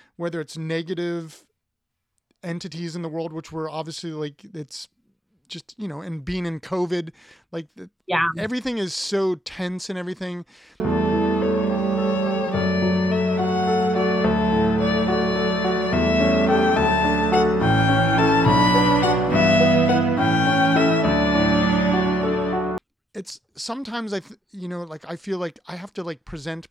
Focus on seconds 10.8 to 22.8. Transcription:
<<
  \new Staff \with { instrumentName = "Violin" } { \time 6/8 \key d \major \tempo 4. = 71 a'4 cis''8 cis''4. | d''4 e''8 fis''4 d''8 | a'4 d''8 d''4. | e''4 g''8 a''4 fis''8 |
g''4 a''8 b''4 fis''8 | e''4 fis''8 g''4 e''8 | d''2~ d''8 r8 | }
  \new Staff \with { instrumentName = "Grand piano" } { \time 6/8 \key d \major e,8 e8 a8 g'8 a'8 g'8 | fis,8 fis8 a8 fis'8 a'8 fis'8 | d,8 a,8 a8 fis'8 a'8 fis'8 | e,8 cis'8 <g' a'>8 d,8 d'8 <fis' a'>8 |
a,,8 cis'8 <e' a'>8 b,,8 b8 <d' fis'>8 | g,8 b8 <e' b'>8 a,8 cis'8 <e' a'>8 | d,8 a,8 d'8 fis'8 a'8 fis'8 | }
  \new Staff \with { instrumentName = "Viola" } { \time 6/8 \key d \major a2. | a2.~ | a2. | a2. |
cis'4. d'4. | b4. cis'4. | d'2~ d'8 r8 | }
  \new Staff \with { instrumentName = "Cello" } { \clef bass \time 6/8 \key d \major g2. | fis2.~ | fis2. | g4. fis4. |
e4. fis4. | e4. e4. | fis2~ fis8 r8 | }
>>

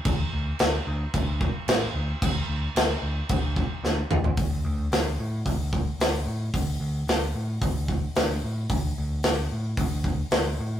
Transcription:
<<
  \new Staff \with { instrumentName = "Picked electric bass" } { \clef bass \time 4/4 \key c \lydian \tempo 4 = 111 d,8 d,8 d,8 d,8 d,4 a,,8 d,8 | d,8 d,8 d,8 d,8 d,4 d,8 d,8 | d,8 d,8 d,8 a,8 d,4 d,8 a,8 | d,8 d,8 d,8 a,8 d,4 d,8 a,8 |
d,8 d,8 d,8 a,8 d,4 d,8 a,8 | }
  \new DrumStaff \with { instrumentName = "Drums" } \drummode { \time 4/4 <cymc bd>4 <cymc sn>4 <cymc bd>8 bd8 <cymc sn>4 | <cymc bd>4 <cymc sn>4 <cymc bd>8 bd8 sn8 toml16 tomfh16 | <hho bd>4 <hho sn>4 <hho bd>8 bd8 <hho sn>4 | <hho bd>4 <hho sn>4 <hho bd>8 bd8 <hho sn>4 |
<hho bd>4 <hho sn>4 <hho bd>8 bd8 <hho sn>4 | }
>>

